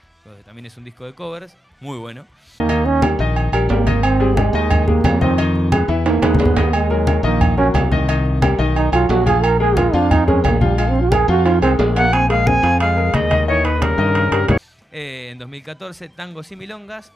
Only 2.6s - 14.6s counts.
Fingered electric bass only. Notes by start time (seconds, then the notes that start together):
Already playing: D#2
3.19 A#1
3.52 A#1
3.69 G#1
4.53 D#2
5.04 F2
5.88 E2
6.22 E2
6.39 D#2
7.23 A#1
7.74 C2
8.59 B1
8.92 B1
9.09 A#1
9.93 F2
10.44 A#1
11.28 F2
11.62 C2
11.79 A#1
12.63 F2
13.14 D#2
13.98 G2
14.31 G2
14.49 G#2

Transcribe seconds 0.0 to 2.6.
que también es un disco de covers, muy bueno.